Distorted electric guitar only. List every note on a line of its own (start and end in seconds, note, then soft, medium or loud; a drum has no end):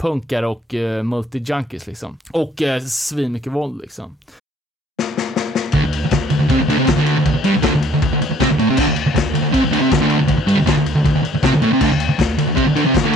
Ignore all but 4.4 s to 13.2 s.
5.74 5.83 D2 medium
5.74 5.83 D3 loud
5.84 5.99 D2 medium
6.05 muted distorted electric guitar stroke medium
6.14 6.28 D2 medium
6.31 6.39 D2 medium
6.40 6.49 D2 medium
6.49 6.59 C3 loud
6.49 6.60 C4 loud
6.60 6.67 D2 medium
6.68 6.78 D2 loud
6.68 6.78 D3 loud
6.78 6.86 C3 loud
6.78 6.88 C4 loud
6.86 6.95 D2 medium
6.96 7.15 D2 medium
6.96 7.16 D3 loud
7.17 7.24 D2 medium
7.25 7.33 D2 medium
7.34 muted distorted electric guitar stroke medium
7.44 7.54 G2 loud
7.44 7.54 G3 loud
7.54 7.61 D2 medium
7.62 7.72 D2 medium
7.62 7.72 D3 loud
7.75 7.89 D2 medium
7.94 8.02 D2 medium
8.03 8.12 D2 medium
8.13 8.21 D2 medium
8.22 muted distorted electric guitar stroke medium
8.31 muted distorted electric guitar stroke medium
8.40 8.49 C3 loud
8.40 8.49 C4 loud
8.50 8.59 D2 medium
8.59 8.68 A2 medium
8.59 8.69 A3 medium
8.69 8.78 C3 medium
8.69 8.78 C4 medium
8.78 8.86 D2 medium
8.78 8.88 D3 loud
8.87 9.02 D2 medium
9.07 muted distorted electric guitar stroke medium
9.15 9.30 D2 medium
9.34 9.42 D2 medium
9.43 9.52 D2 medium
9.53 9.62 C3 medium
9.53 9.62 C4 loud
9.62 9.70 D2 medium
9.71 9.80 D2 medium
9.71 9.82 D3 loud
9.80 9.90 C3 loud
9.80 9.91 C4 loud
9.91 10.00 D2 medium
10.01 10.19 D2 medium
10.01 10.20 D3 loud
10.20 10.26 D2 medium
10.27 10.36 D2 medium
10.37 muted distorted electric guitar stroke medium
10.47 10.56 G2 loud
10.47 10.57 G3 loud
10.56 10.65 D2 medium
10.66 10.75 D2 medium
10.66 10.76 D3 loud
10.78 10.92 D2 medium
10.95 11.03 D2 medium
11.04 11.14 D2 medium
11.16 11.22 D2 medium
11.23 muted distorted electric guitar stroke medium
11.34 muted distorted electric guitar stroke medium
11.43 11.52 C3 medium
11.43 11.52 C4 loud
11.54 11.62 D2 medium
11.62 11.71 A2 medium
11.62 11.71 A3 loud
11.72 11.80 C3 medium
11.72 11.81 C4 medium
11.81 11.90 D2 medium
11.81 11.90 D3 loud
11.92 12.06 D2 medium
12.09 muted distorted electric guitar stroke medium
12.19 12.34 D2 medium
12.38 12.46 D2 medium
12.47 12.55 D2 medium
12.56 12.65 C3 medium
12.56 12.65 C4 loud
12.65 12.74 D2 medium
12.75 12.84 D2 loud
12.75 12.84 D3 loud
12.85 12.93 C3 loud
12.85 12.94 C4 loud
12.95 13.02 D2 medium
13.03 13.15 D2 medium
13.03 13.15 D3 loud